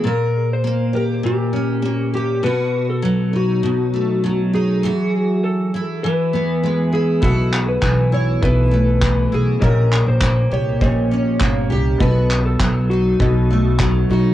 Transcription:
Already playing: steel-string acoustic guitar E3 A3 E4
0.04 steel-string acoustic guitar A#2 A#4, electric slide guitar A#4
0.53 electric slide guitar C5
0.64 steel-string acoustic guitar A#3
0.93 steel-string acoustic guitar G4, electric slide guitar A#4
1.23 steel-string acoustic guitar A#2, electric slide guitar G4
1.53 steel-string acoustic guitar C#4
1.82 steel-string acoustic guitar A#3
2.14 steel-string acoustic guitar G4, electric slide guitar G4
2.43 steel-string acoustic guitar B2 F#4, electric slide guitar B4
2.90 electric slide guitar A4
3.02 steel-string acoustic guitar F#3
3.33 steel-string acoustic guitar D#4, electric slide guitar F#4
3.63 steel-string acoustic guitar B2
3.94 steel-string acoustic guitar A3
4.24 steel-string acoustic guitar F#3
4.53 steel-string acoustic guitar D#4, electric slide guitar G#4
4.83 steel-string acoustic guitar E3 F#4
5.44 electric slide guitar A4
5.74 steel-string acoustic guitar E4
6.03 steel-string acoustic guitar E3, electric slide guitar B4
6.33 steel-string acoustic guitar B3
6.64 steel-string acoustic guitar G#3
6.93 steel-string acoustic guitar E4, electric slide guitar G#4
7.21 upright bass B1, steel-string acoustic guitar B2 F#4, grand piano A3 E4 B4, electric slide guitar A4, kick
7.54 clap
7.69 electric slide guitar B4
7.81 upright bass B1, steel-string acoustic guitar E3, kick, clap
8.12 steel-string acoustic guitar E4, electric slide guitar C#5
8.41 upright bass B1, steel-string acoustic guitar B2, grand piano A3 E4 B4, electric slide guitar B4, kick
8.71 steel-string acoustic guitar A3
9.01 steel-string acoustic guitar E3, kick, clap
9.32 upright bass B1, steel-string acoustic guitar E4, electric slide guitar G#4
9.60 upright bass A#1, steel-string acoustic guitar A#2 A#4, grand piano C#4 G4 D#5, kick
9.64 electric slide guitar A#4
9.93 clap
10.07 upright bass A#1, electric slide guitar C5
10.21 steel-string acoustic guitar A#3, kick, clap
10.51 upright bass C2, steel-string acoustic guitar G4, electric slide guitar C#5
10.80 upright bass A#1, steel-string acoustic guitar A#2, grand piano C#4 G4 D#5, electric slide guitar C#5, kick
11.11 steel-string acoustic guitar C#4
11.40 upright bass G1, steel-string acoustic guitar A#3, kick, clap
11.70 upright bass C2, steel-string acoustic guitar G4, electric slide guitar G4
11.98 upright bass B1, steel-string acoustic guitar B2 F#4, grand piano B3 A4 D#5, electric slide guitar B4, kick
12.31 clap
12.46 electric slide guitar A4
12.60 upright bass B1, steel-string acoustic guitar F#3, kick, clap
12.90 steel-string acoustic guitar D#4, electric slide guitar F#4
13.19 upright bass B1, steel-string acoustic guitar B2, grand piano B3 A4 D#5, kick
13.50 steel-string acoustic guitar A3
13.79 steel-string acoustic guitar F#3, kick, clap
14.09 upright bass B1, steel-string acoustic guitar D#4, electric slide guitar F#4

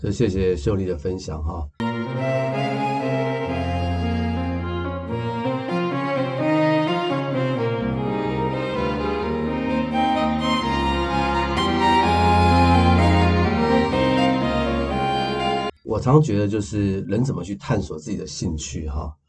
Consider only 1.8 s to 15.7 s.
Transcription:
Already playing: cello A#2, viola F4, violin A#4
2.06 cello C3, viola C4
2.19 violin E5
2.54 cello C#3, viola G#3, violin G#4 F5
2.78 violin G#5
3.01 cello C3, viola C4, violin A#4 E5
3.50 cello F2, violin G#4 F5
3.99 viola A#3
4.37 viola C4
4.62 viola F4
4.85 viola C#4
5.08 cello A#2, viola A#3, violin A#3 A#4
5.44 cello C3, viola C4, violin C4 C5
5.68 cello F3, viola F4, violin F4 F5
5.92 cello C#3, viola C#4, violin C#4 C#5
6.16 cello C3, viola C4, violin C4 C5
6.39 cello D#3, viola D#4, violin D#4 D#5
6.87 cello F3, violin F4 F5, viola F4
7.09 cello C#3, violin C#4 C#5, viola C#4
7.34 cello C3, violin C4 C5, viola C4
7.57 cello A#2, viola A#3, violin A#3 A#4
7.81 cello C2
7.94 violin G#4
8.05 viola G3, violin D#4
8.28 cello C2, violin A#4
8.52 viola G3, violin D#4 C5
8.75 cello D2, viola G3, violin F4 B4
8.98 viola G3, violin F4 G#4
9.22 cello D#2, violin A#4
9.45 viola C4, violin D#4
9.69 cello D#2, violin C5
9.93 viola C4, violin D#4 G5
10.16 cello D#2, violin D#5
10.40 viola C4, violin D#4 C6
10.63 cello C#2, viola A#3, violin F4 A#5
10.87 viola F3
11.10 cello C#2, violin G#5
11.34 violin A#5
11.56 cello E2, viola G3, violin G4 C6
11.80 violin A#5
12.03 cello F2, viola G#3, violin F4 G#5
12.51 viola C4
12.74 viola A#3, violin G5
12.98 viola G#3, violin D#4 F5
13.21 violin F4
13.44 cello D#2, viola G3, violin G4
13.57 violin A#4
13.69 viola C4
13.92 cello C2, viola C4, violin D#4 C5
14.17 violin F5
14.41 cello C#2, viola A#3, violin F4 D#5
14.66 violin C#5
14.90 cello C2, viola G#3, violin F4 G5
15.40 violin F5

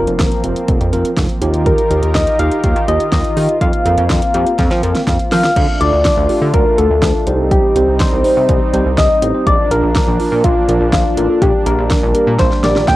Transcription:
Already playing: analog synth pad F3 A#3 C4, tine electric piano C4 F4 A#4, soft synth lead A#4
0.07 analog synth bass F1, closed hi-hat
0.19 analog synth bass F1, kick, snare, closed hi-hat
0.32 closed hi-hat
0.44 analog synth bass F1, tine electric piano C4 F4 A#4, closed hi-hat
0.56 closed hi-hat
0.68 analog synth bass F1, kick, closed hi-hat
0.81 analog synth bass F2, closed hi-hat
0.93 analog synth bass F1, tine electric piano C4 F4 A#4, closed hi-hat
1.05 closed hi-hat
1.17 analog synth bass F1, kick, snare, closed hi-hat
1.29 closed hi-hat
1.42 analog synth bass D#2, analog synth pad D#3 D#4 F4 G4 A#4, tine electric piano D#4 F4 G4, closed hi-hat
1.54 closed hi-hat
1.66 soft synth lead A#4, kick, closed hi-hat
1.78 closed hi-hat
1.90 analog synth bass D#2, tine electric piano D#4 F4 G4, closed hi-hat
2.03 analog synth bass D#2, closed hi-hat
2.15 analog synth bass D#2, soft synth lead D#5, kick, snare, closed hi-hat
2.27 closed hi-hat
2.39 analog synth bass D#2, tine electric piano D#4 F4 G4, soft synth lead F5, closed hi-hat
2.51 closed hi-hat
2.63 analog synth bass D#2, kick, closed hi-hat
2.76 analog synth bass D#3, closed hi-hat
2.88 analog synth bass D#2, tine electric piano D#4 F4 G4, soft synth lead D#5, closed hi-hat
3.00 closed hi-hat
3.12 analog synth bass D#2, soft synth lead D#5, kick, snare, closed hi-hat
3.24 closed hi-hat
3.37 analog synth bass D#3, tine electric piano D#4 F4 G4, open hi-hat
3.49 closed hi-hat
3.61 analog synth bass F2, analog synth pad A#3 C4, soft synth lead F5, kick, closed hi-hat
3.73 closed hi-hat
3.86 analog synth bass F2, tine electric piano C4 F4 A#4, closed hi-hat
3.98 analog synth bass F2, closed hi-hat
4.10 analog synth bass F2, kick, snare, closed hi-hat
4.22 closed hi-hat
4.34 analog synth bass F2, tine electric piano C4 F4 G4 A#5, closed hi-hat
4.47 closed hi-hat
4.59 analog synth bass F2, tine electric piano G5, kick, snare, closed hi-hat
4.71 analog synth bass F3, snare, closed hi-hat
4.83 analog synth bass F2, tine electric piano C4 F4 A#4, closed hi-hat
4.95 snare, closed hi-hat
5.07 analog synth bass F2, tine electric piano F5, kick, snare, closed hi-hat
5.19 closed hi-hat
5.32 analog synth bass F3, tine electric piano C4 F4 A#4, soft synth lead F5, snare, open hi-hat
5.44 snare, closed hi-hat
5.56 analog synth bass D2, analog synth pad A3 D4 F4, kick, closed hi-hat, crash
5.81 analog synth bass D2, tine electric piano A3 D4 F4 A4, soft synth lead D5, closed hi-hat
5.93 analog synth bass D2
6.05 kick, snare, closed hi-hat
6.17 analog synth bass D2
6.29 tine electric piano A3 D4 F4 G4, open hi-hat
6.42 analog synth bass D3
6.54 analog synth bass D2, soft synth lead A#4, kick, closed hi-hat
6.78 analog synth bass D2, tine electric piano A3 D4 F4 A4, soft synth lead A4, closed hi-hat
6.90 analog synth bass D2
7.02 analog synth bass D2, kick, snare, closed hi-hat
7.27 analog synth bass C2, analog synth pad G3 C4 D#4, tine electric piano C4 D#4 G4 C5, closed hi-hat
7.51 soft synth lead G4, kick, closed hi-hat
7.76 analog synth bass C2, tine electric piano C4 D#4 G4 C5, closed hi-hat
7.88 analog synth bass C2
8.00 soft synth lead C5, kick, snare, closed hi-hat
8.12 analog synth bass C2
8.24 tine electric piano C4 D#4 G4 C5, open hi-hat
8.37 analog synth bass C3
8.49 analog synth bass C2, kick, closed hi-hat
8.73 analog synth bass C2, tine electric piano C4 D#4 G4 C5, closed hi-hat
8.86 analog synth bass C2
8.98 analog synth bass C2, soft synth lead D#5, kick, snare, closed hi-hat
9.22 analog synth bass A1, tine electric piano C4 D#4 G4 C5, closed hi-hat
9.34 tine electric piano C4 D#4 G4 C5
9.47 analog synth bass A#1, analog synth pad F3 A#3 D4, soft synth lead D5, kick, closed hi-hat
9.71 analog synth bass A#1, tine electric piano A#3 D4 F4 A#4, soft synth lead A#4, closed hi-hat
9.83 analog synth bass A#1
9.95 kick, snare, closed hi-hat
10.07 analog synth bass A#1
10.20 tine electric piano A#3 D4 F4 A#4, open hi-hat
10.32 analog synth bass A#2
10.44 analog synth bass A#1, soft synth lead F4, kick, closed hi-hat
10.68 analog synth bass A#1, tine electric piano A#3 D4 F4 A#4, closed hi-hat
10.81 analog synth bass A#1
10.93 analog synth bass A#1, soft synth lead F4, kick, snare, closed hi-hat
11.17 analog synth bass A1, tine electric piano A#3 D4 F4 A#4, closed hi-hat
11.29 tine electric piano A#3 D4 F4 A4
11.42 analog synth bass A#1, analog synth pad G3 A#3, soft synth lead G4, kick, closed hi-hat
11.66 analog synth bass A#1, tine electric piano A#3 D4 G4 A#4, soft synth lead A#4, closed hi-hat
11.78 analog synth bass A#1
11.90 kick, snare, closed hi-hat
12.03 analog synth bass A#1
12.15 tine electric piano A#3 D4 G4 A#4, closed hi-hat
12.27 analog synth bass A#2
12.39 analog synth bass A#1, soft synth lead C5, kick, snare, closed hi-hat
12.51 snare
12.64 analog synth bass A#1, tine electric piano A#3 D4 G4 A#4, soft synth lead D5, snare, closed hi-hat
12.76 analog synth bass A#1, snare
12.88 analog synth bass A#1, soft synth lead G5, kick, snare, closed hi-hat

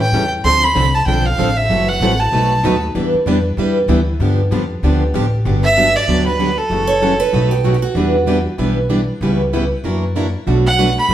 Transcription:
Already playing: upright bass A2
0.01 violin G5
0.12 upright bass E2, steel-string acoustic guitar C#3 E3 G3 A3 C#4 E4 G4 A4
0.44 upright bass D2, steel-string acoustic guitar D3 F3 C4 D4 A4, violin C6
0.64 violin B5
0.75 upright bass C2, steel-string acoustic guitar D3 F3 C4 D4 A4
0.95 violin A5
1.06 upright bass B1, steel-string acoustic guitar D3 F3 C4 D4 A4, violin G5
1.26 violin F5
1.38 upright bass A1, steel-string acoustic guitar D3 F3 C4 D4 A4
1.57 violin E5
1.69 upright bass F#1, steel-string acoustic guitar C3 E3 F#3 A3 C4 E4 F#4 A4
1.88 violin F#5
2.00 upright bass A1, steel-string acoustic guitar C3 E3 F#3 A3 C4 E4 F#4 A4
2.20 violin A5
2.32 upright bass B1, steel-string acoustic guitar B2 F#3 A3 D#4 F#4 B4
2.64 upright bass D#2, steel-string acoustic guitar B2 F#3 A3 D#4 F#4 B4
2.95 upright bass E2, steel-string acoustic guitar E3 G3 B3 D4 E4 G4 B4
3.14 muted upright bass stroke
3.26 upright bass F2, steel-string acoustic guitar E3 G3 B3 D4 E4 G4 B4
3.57 upright bass E2, steel-string acoustic guitar E3 G3 B3 D4 E4 G4 B4
3.88 upright bass D2, steel-string acoustic guitar E3 G3 B3 D4 E4 G4 B4
4.20 upright bass G2, steel-string acoustic guitar D3 F3 B3 D4 G4
4.51 upright bass F2, steel-string acoustic guitar D3 F3 B3 D4 G4
4.83 upright bass D2, steel-string acoustic guitar D3 F3 B3 D4 G4
5.14 upright bass A1, steel-string acoustic guitar D3 F3 B3 D4 G4
5.45 upright bass G1, steel-string acoustic guitar D3 F#3 B3 D4 G4
5.64 violin E5
5.77 steel-string acoustic guitar D3 F#3 B3 D4 G4
5.96 violin D5
6.07 upright bass D2, steel-string acoustic guitar D3 F#3 B3 D4 G4
6.26 violin B4
6.39 steel-string acoustic guitar D3 F#3 B3 D4 G4
6.58 violin A4
6.70 upright bass F#1, steel-string acoustic guitar C#3 E3 F#3 A3 C#4 E4 F#4 A4
6.87 steel-string acoustic guitar C#5
7.02 steel-string acoustic guitar C#3 E3 F#3 A3 C#4 E4 F#4 A4
7.20 steel-string acoustic guitar B4
7.33 upright bass B1, steel-string acoustic guitar B2 F#3 A3 D#4 F#4 B4
7.51 steel-string acoustic guitar G4
7.64 steel-string acoustic guitar B2 F#3 A3 D#4 F#4 B4
7.74 steel-string acoustic guitar G4
7.82 steel-string acoustic guitar F#4
7.95 upright bass E2, steel-string acoustic guitar E3 G3 B3 D4 E4 G4 B4
8.26 steel-string acoustic guitar E3 G3 B3 D4 E4 G4 B4
8.58 upright bass B1, steel-string acoustic guitar E3 G3 B3 D4 E4 G4 B4
8.89 steel-string acoustic guitar E3 G3 B3 D4 E4 G4 B4
9.21 upright bass C#2, steel-string acoustic guitar C#3 E3 G3 B3 C#4 E4 G4 B4
9.53 steel-string acoustic guitar C#3 E3 G3 B3 C#4 E4 G4 B4
9.84 upright bass F#2, steel-string acoustic guitar E3 F#3 A#3 D4 E4 F#4 A#4
10.15 steel-string acoustic guitar E3 F#3 A#3 D4 E4 F#4 A#4
10.47 upright bass B1, steel-string acoustic guitar B2 F#3 A3 D4 F#4 B4
10.67 violin F#5
10.79 steel-string acoustic guitar B2 F#3 A3 D4 F#4 B4
10.99 violin B5
11.09 upright bass F#1, steel-string acoustic guitar B2 F#3 A3 D4 F#4

